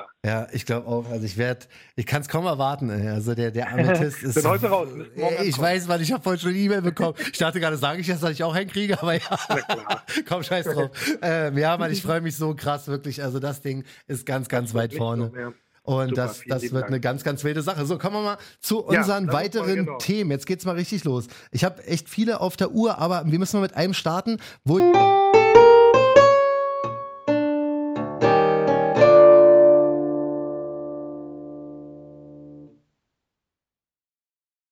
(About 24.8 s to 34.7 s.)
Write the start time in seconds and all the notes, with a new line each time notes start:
Already playing: D2 F4
24.94 G4
25.00 D2
25.34 A4
25.55 A#4
25.60 D2
25.94 C5
26.16 C#5
26.21 D2
26.84 D2
27.28 D4
27.96 D2
28.21 D#2 D#3 G3 C#4 G4
28.67 C#4
28.95 D2 D3 D4
29.01 F4 D5